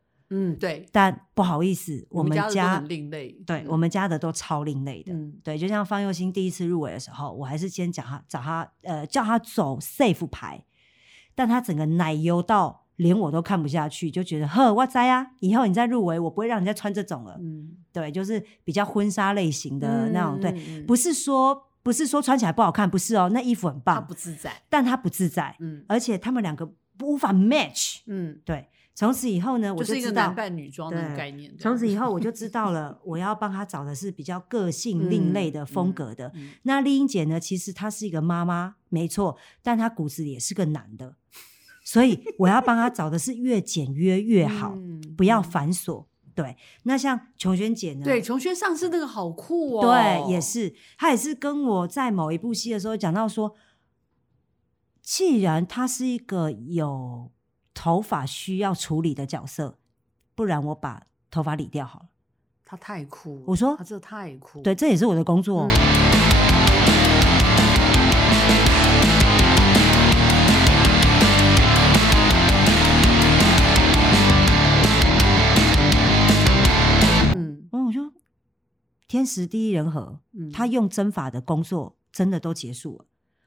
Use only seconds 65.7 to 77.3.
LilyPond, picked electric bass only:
\new Staff \with { instrumentName = "Picked electric bass" } { \clef bass \time 4/4 \key d \minor \tempo 4 = 165 d,,4 a,,8 gis,,8 f,,8 g,,8 ees,,4 | f,,8 d,,4 ees,,8 f,,8 d,,8 a,,4 | d,,4 a,,8 gis,,8 f,,8 g,,8 ees,,4 | ees,,4 f,,8 d,,8 ees,,8 d,,8 g,,4 |
d,,4 a,,8 gis,,8 f,,8 g,,8 ees,,4 | ees,,4 f,,8 d,,8 ees,,8 d,,8 g,,4 | d,,4 a,,8 ees,,8 g,,8 d,,8 ees,,8 g,,8 | d,,8 gis,,4 c,8 d,,4 a,,8 d,,8 | }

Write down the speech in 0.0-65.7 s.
嗯，对，但不好意思，我们家另类，对我们家的都超另类的。嗯对，就像方佑兴第一次入围的时候，我还是先讲他找他呃叫他走 safe 牌，但他整个奶油到连我都看不下去，就觉得呵，我栽啊，以后你再入围，我不会让你再穿这种了。嗯对，就是比较婚纱类型的那种，对，对不是说不是说穿起来不好看，不是哦，那衣服很他棒，不自在，但他不自在，嗯而且他们两个 无法 match。嗯，对，从此以后呢，我知道就是一个男，扮女装的对概念。从此以后我就知道了，我要帮他找的是比较个性、另类的风格的。嗯那丽英姐呢，其实她是一个妈妈，没错，但她骨子里也是个男的，所以我要帮她找的是越简约越好，嗯不要繁琐。对，那像琼轩姐呢？对，琼轩上次那个好酷哦，对，也是，她也是跟我在某一部戏的时候讲到说，既然她是一个有头发需要处理的角色，不然我把头发理掉好了。他太酷，我说他这太酷，对，，这也是我的工作哦。